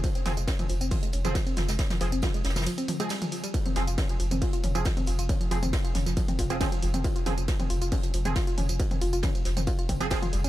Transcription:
<<
  \new Staff \with { instrumentName = "Synth arpeggio sound" } { \time 4/4 \key f \minor \tempo 4 = 137 f16 c'16 f'16 aes16 des'16 f16 f16 c'16 f'16 aes16 des'16 f16 f16 c'16 f'16 aes16 | des'16 f16 f16 c'16 f'16 aes16 des'16 f16 f16 c'16 f16 aes16 g16 f16 f16 g16 | f16 c'16 f'16 f'16 des'16 f16 f16 c'16 f'16 f'16 des'16 f16 f16 c'16 f'16 f'16 | des'16 f16 f16 c'16 f'16 f'16 des'16 f16 f16 c'16 f'16 f'16 des'16 f16 f16 c'16 |
f'16 f'16 des'16 f16 f16 c'16 f'16 f'16 des'16 f16 f16 c'16 f'16 f'16 des'16 f16 | f16 c'16 f'16 f'16 des'16 f16 f16 c'16 f'16 f'16 c'16 f16 c'16 f'16 g16 des'16 | }
  \new Staff \with { instrumentName = "Synth stab" } { \time 4/4 \key f \minor r8 <f c' aes'>16 r2 <f c' aes'>16 r4 | r8 <f c' aes'>16 r2 <f c' aes'>16 r4 | r8 <f c' aes'>16 r2 <f c' aes'>16 r4 | r8 <f c' aes'>16 r2 <f c' aes'>16 <f c' aes'>16 r8. |
r8 <f c' aes'>16 r2 <f c' aes'>16 r4 | r2 r8. <f c' aes'>16 <f c' aes'>16 r8. | }
  \new Staff \with { instrumentName = "Sub bass" } { \clef bass \time 4/4 \key f \minor r8 f,,16 f,,16 r8 f,,16 f,,16 r8 f,,16 f,,16 r8 f,,16 f,,16 | r8 f,,16 f,,16 r8 f,,16 f,,16 r2 | r8 f,,16 f,,16 r8 f,,16 f,,16 r8 f,,16 f,,16 r8 f,,16 f,,16 | r8 f,,16 f,,16 r8 f,,16 f,,16 r8 f,,16 f,,16 r8 f,,16 f,,16 |
r8 f,,16 f,,16 r8 f,,16 f,,16 r8 f,,16 f,,16 r8 f,,16 f,,16 | r8 f,,16 f,,16 r8 f,,16 f,,16 r8 f,,16 f,,16 r8 f,,16 f,,16 | }
  \new DrumStaff \with { instrumentName = "Drums" } \drummode { \time 4/4 <hh bd cymr tamb>16 <hh tamb>16 <hho sn tamb toml>16 <hh tamb>16 <hh bd cymr sn tamb>16 <hh tamb toml>16 <hho tamb>16 <hh tamb>16 <hh hho bd cymr tamb toml>16 <hh tamb>16 <hho tamb>16 <hh tamb toml>16 <hh bd cymr sn tamb>16 <hh tamb>16 <hho sn tamb toml>16 <hh sn tamb>16 | <hh bd cymr sn tamb>16 <hh sn tamb toml>16 <hho tamb>16 <hh tamb>16 <hh bd cymr sn tamb toml>16 <hh tamb>16 <hho sn tamb>32 <sn tamb>32 <hh sn tamb toml>32 <sn tamb>32 <hh cymr tamb>16 <hh tamb>16 <hho tamb toml>16 <hh tamb>16 <hh cymr sn tamb>16 <hh tamb toml>16 <hho tamb>16 <hh tamb>16 | <hh bd cymr tamb>16 <hh tamb toml>16 <hho sn tamb>16 <hh tamb>16 <hh bd cymr sn tamb toml>16 <hh tamb>16 <hho tamb>16 <hh tamb toml>16 <hh hho bd cymr tamb>16 <hh tamb>16 <hho tamb toml>16 <hh tamb>16 <hh bd cymr sn tamb>16 <hh tamb toml>16 <hho tamb>16 <hh tamb>16 | <hh bd cymr tamb toml>16 <hh tamb>16 <hho tamb>16 <hh tamb toml>16 <hh bd cymr sn tamb>16 <hh tamb>16 <hho sn tamb toml>16 <hh sn tamb>16 <hh bd cymr tamb>16 <hh tamb toml>16 <hho bd tamb>16 <hh tamb>16 <hh bd cymr sn tamb toml>16 <hh tamb>16 <hho tamb>16 <hh tamb toml>16 |
<hh bd cymr tamb>16 <hh tamb>16 <hho sn tamb toml>16 <hh tamb>16 <hh bd cymr sn tamb>16 <hh tamb toml>16 <hho tamb>16 <hh tamb>16 <hh hho bd cymr tamb toml>16 <hh tamb>16 <hho tamb>16 <hh tamb toml>16 <hh bd cymr sn tamb>16 <hh tamb>16 <hho tamb toml>16 <hh tamb>16 | <hh bd cymr tamb>16 <hh tamb toml>16 <hho tamb>16 <hh tamb>16 <hh bd cymr sn tamb toml>16 <hh tamb>16 <hho sn tamb>16 <hh sn tamb toml>16 <hh bd cymr tamb>16 <hh tamb>16 <hho bd tamb toml>16 <hh tamb>16 <hh bd cymr sn tamb>16 <hh tamb toml>16 <hho tamb>16 <hh tamb>16 | }
>>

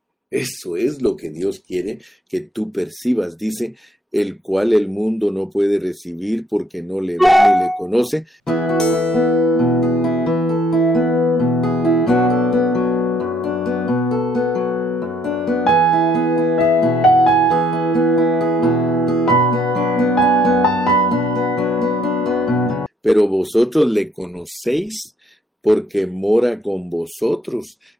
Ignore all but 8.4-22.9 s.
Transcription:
<<
  \new Staff \with { instrumentName = "Upright piano" } { \time 4/4 \key e \mixolydian \tempo 4 = 133 r1 | r1 | r1 | r1 |
gis''2 e''4 fis''8 gis''8~ | gis''2.~ gis''8 r8 | b''2 gis''4 a''8 b''8~ | b''2.~ b''8 r8 | }
  \new Staff \with { instrumentName = "Steel-string acoustic guitar" } { \time 4/4 \key e \mixolydian << { <b e' gis'>8 fis'16 a'16 e'2 gis'8 e'8 | r8 a'8 e'2 gis'8 e'8 | <fis b d' fis'>8 a'8 b2 d'8 b8 | r8 a'8 b2 d'8 b8 |
gis'8 e'8 gis'8 e'8 gis'8 e'4 gis'8 | gis'8 e'8 gis'8 e'8 gis'8 e'4 gis'8 | d'8 b8 d'8 b8 d'8 b4 d'8 | d'8 b8 d'8 b8 d'8 b4. | } \\ { e4. b4 b,4. | e4. b4 b,4. | b,4. fis4 fis,4. | b,4. fis4 fis,4. |
e4 b4. b,4. | e4 b4. b,4. | b,4 fis4. fis,4. | b,4 fis4. fis,8 b,8 cis8 | } >> }
>>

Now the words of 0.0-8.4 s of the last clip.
Eso es lo que Dios quiere que tú percibas. Dice, el cual el mundo no puede recibir porque no le ve ni le conoce,